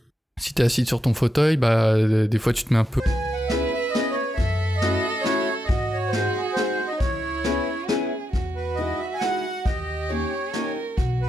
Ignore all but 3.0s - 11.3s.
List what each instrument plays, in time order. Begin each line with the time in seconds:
3.02 upright bass C#2, violin B4, accordion G#5, kick, closed hi-hat
3.33 accordion F#5
3.48 steel-string acoustic guitar B3 C#4 E4 G#4, accordion E5, snare, closed hi-hat
3.74 accordion E5
3.90 steel-string acoustic guitar B3, accordion D#5
3.94 steel-string acoustic guitar C#4 E4 G#4, snare, closed hi-hat
4.11 accordion C#5
4.34 upright bass F#2, violin A4, accordion E5, kick, closed hi-hat
4.76 accordion D#5
4.82 steel-string acoustic guitar A3 C#4 E4 F#4, snare, closed hi-hat
5.21 steel-string acoustic guitar A3 C#4 E4, accordion C#5, snare, closed hi-hat
5.25 steel-string acoustic guitar F#4
5.65 accordion D#5
5.69 upright bass G#2, violin F#4, kick, closed hi-hat
5.93 accordion C#5
6.08 accordion C5
6.13 steel-string acoustic guitar G#3 C4 D#4 G#4, snare, closed hi-hat
6.38 accordion G#4
6.53 steel-string acoustic guitar G#3, accordion C5, snare, closed hi-hat
6.58 steel-string acoustic guitar C4 D#4 G#4
6.87 accordion D#5
6.92 violin D#4
6.98 upright bass C#2, violin E4, accordion C#5, kick, closed hi-hat
7.44 steel-string acoustic guitar B3 C#4 E4 G#4, snare, closed hi-hat
7.88 steel-string acoustic guitar B3 C#4 E4 G#4, violin G#4, snare, closed hi-hat
8.32 upright bass E2, violin F#4, kick, closed hi-hat
8.56 accordion B4
8.75 steel-string acoustic guitar G#3 D#4 E4 F#4, accordion D#5, closed hi-hat
8.98 accordion E5
9.14 accordion G#5
9.19 steel-string acoustic guitar G#3 D#4 E4 F#4, accordion F#5, snare, closed hi-hat
9.65 upright bass D#2, violin G4, accordion D#5, kick, closed hi-hat
10.09 steel-string acoustic guitar A#3 C#4 D#4 G4, accordion C#5, closed hi-hat
10.53 steel-string acoustic guitar A#3 C#4 D#4 G4, violin A#4, snare, closed hi-hat
10.97 upright bass B1, violin F#4, kick, closed hi-hat
11.21 accordion B4